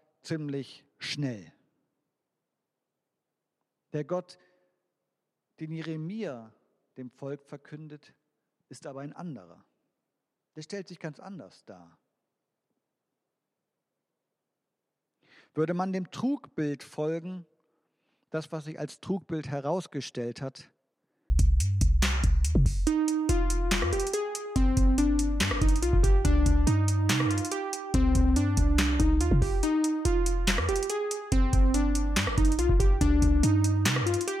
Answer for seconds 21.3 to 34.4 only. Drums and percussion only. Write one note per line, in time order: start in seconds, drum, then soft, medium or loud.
21.39 kick loud
21.39 closed hi-hat medium
21.60 closed hi-hat medium
21.81 kick loud
21.81 closed hi-hat medium
22.02 snare loud
22.02 clap medium
22.02 closed hi-hat medium
22.24 kick loud
22.24 closed hi-hat medium
22.45 closed hi-hat medium
22.55 kick loud
22.66 kick loud
22.66 open hi-hat medium
22.87 closed hi-hat medium
23.08 closed hi-hat medium
23.29 closed hi-hat medium
23.50 closed hi-hat medium
23.71 snare loud
23.71 clap medium
23.71 closed hi-hat medium
23.82 cross-stick loud
23.93 closed hi-hat medium
24.00 closed hi-hat medium
24.07 closed hi-hat medium
24.13 closed hi-hat medium
24.35 closed hi-hat medium
24.56 kick loud
24.56 closed hi-hat medium
24.77 kick loud
24.77 closed hi-hat medium
24.98 closed hi-hat medium
25.19 closed hi-hat medium
25.40 snare loud
25.40 clap medium
25.40 closed hi-hat medium
25.51 cross-stick loud
25.62 kick loud
25.62 closed hi-hat medium
25.69 closed hi-hat medium
25.76 closed hi-hat medium
25.83 closed hi-hat medium
25.93 kick loud
26.04 kick loud
26.04 closed hi-hat medium
26.25 kick loud
26.25 closed hi-hat medium
26.46 kick loud
26.46 closed hi-hat medium
26.67 closed hi-hat medium
26.88 closed hi-hat medium
27.09 snare loud
27.09 clap medium
27.09 closed hi-hat medium
27.20 cross-stick medium
27.31 closed hi-hat medium
27.38 closed hi-hat medium
27.45 closed hi-hat medium
27.52 closed hi-hat medium
27.73 closed hi-hat medium
27.94 kick loud
27.94 closed hi-hat medium
28.15 kick loud
28.15 closed hi-hat medium
28.36 closed hi-hat medium
28.57 kick medium
28.57 closed hi-hat medium
28.78 snare loud
28.78 clap medium
28.78 closed hi-hat medium
29.00 kick loud
29.00 closed hi-hat medium
29.21 closed hi-hat medium
29.31 kick loud
29.42 kick loud
29.42 open hi-hat medium
29.63 closed hi-hat medium
29.84 closed hi-hat medium
30.05 closed hi-hat medium
30.26 closed hi-hat medium
30.47 snare loud
30.47 clap medium
30.47 closed hi-hat medium
30.58 cross-stick loud
30.69 closed hi-hat medium
30.76 closed hi-hat medium
30.83 closed hi-hat medium
30.90 closed hi-hat medium
31.11 closed hi-hat medium
31.32 kick loud
31.32 closed hi-hat medium
31.53 kick loud
31.53 closed hi-hat medium
31.74 closed hi-hat medium
31.95 closed hi-hat medium
32.16 snare loud
32.16 clap medium
32.16 closed hi-hat medium
32.27 cross-stick loud
32.38 kick loud
32.38 closed hi-hat medium
32.45 closed hi-hat medium
32.52 closed hi-hat medium
32.59 closed hi-hat medium
32.69 kick loud
32.80 kick loud
32.80 closed hi-hat medium
33.01 kick loud
33.01 closed hi-hat medium
33.22 kick loud
33.22 closed hi-hat medium
33.43 closed hi-hat medium
33.64 closed hi-hat medium
33.85 snare loud
33.85 clap medium
33.85 closed hi-hat medium
33.96 cross-stick loud
34.07 closed hi-hat medium
34.14 closed hi-hat medium
34.21 closed hi-hat medium
34.28 closed hi-hat medium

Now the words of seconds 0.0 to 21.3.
ziemlich schnell. Der Gott, den Jeremia dem Volk verkündet, ist aber ein anderer. Der stellt sich ganz anders dar. Würde man dem Trugbild folgen, das, was sich als Trugbild herausgestellt hat,